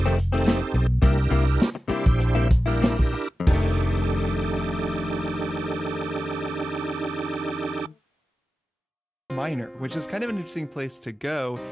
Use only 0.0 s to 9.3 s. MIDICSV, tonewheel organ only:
0, 0, Header, 1, 2, 480
1, 0, Start_track
1, 0, Tempo, 562852
1, 872, Time_signature, 4, 2, 24, 8
1, 1364, Tempo, 608519
1, 2324, Tempo, 662252
1, 7021, End_track
2, 0, Start_track
2, 0, Title_t, "Tonewheel organ"
2, 0, Program_c, 0, 16
2, 0, Note_on_c, 0, 60, 88
2, 0, Note_on_c, 0, 63, 79
2, 0, Note_on_c, 0, 67, 75
2, 0, Note_on_c, 0, 69, 89
2, 141, Note_off_c, 0, 60, 0
2, 142, Note_off_c, 0, 63, 0
2, 143, Note_off_c, 0, 67, 0
2, 144, Note_off_c, 0, 69, 0
2, 281, Note_on_c, 0, 60, 85
2, 281, Note_on_c, 0, 67, 78
2, 284, Note_on_c, 0, 63, 78
2, 285, Note_on_c, 0, 69, 92
2, 738, Note_off_c, 0, 60, 0
2, 739, Note_off_c, 0, 67, 0
2, 740, Note_off_c, 0, 63, 0
2, 741, Note_off_c, 0, 69, 0
2, 871, Note_on_c, 0, 62, 80
2, 874, Note_on_c, 0, 64, 77
2, 874, Note_on_c, 0, 67, 73
2, 875, Note_on_c, 0, 70, 95
2, 1440, Note_off_c, 0, 62, 0
2, 1441, Note_off_c, 0, 67, 0
2, 1442, Note_off_c, 0, 64, 0
2, 1442, Note_off_c, 0, 70, 0
2, 1593, Note_on_c, 0, 67, 78
2, 1594, Note_on_c, 0, 62, 81
2, 1594, Note_on_c, 0, 64, 75
2, 1597, Note_on_c, 0, 72, 94
2, 2057, Note_off_c, 0, 64, 0
2, 2057, Note_off_c, 0, 67, 0
2, 2058, Note_off_c, 0, 62, 0
2, 2059, Note_off_c, 0, 72, 0
2, 2204, Note_on_c, 0, 62, 85
2, 2206, Note_on_c, 0, 70, 94
2, 2208, Note_on_c, 0, 64, 77
2, 2210, Note_on_c, 0, 67, 78
2, 2661, Note_off_c, 0, 62, 0
2, 2662, Note_off_c, 0, 70, 0
2, 2663, Note_off_c, 0, 64, 0
2, 2663, Note_off_c, 0, 67, 0
2, 2797, Note_on_c, 0, 63, 72
2, 2797, Note_on_c, 0, 67, 71
2, 2797, Note_on_c, 0, 69, 81
2, 2799, Note_on_c, 0, 62, 77
2, 5976, Note_off_c, 0, 63, 0
2, 5976, Note_off_c, 0, 67, 0
2, 5976, Note_off_c, 0, 69, 0
2, 5978, Note_off_c, 0, 62, 0
2, 7021, End_track
0, 0, End_of_file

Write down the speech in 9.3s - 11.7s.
minor, which is kind of an interesting place to go.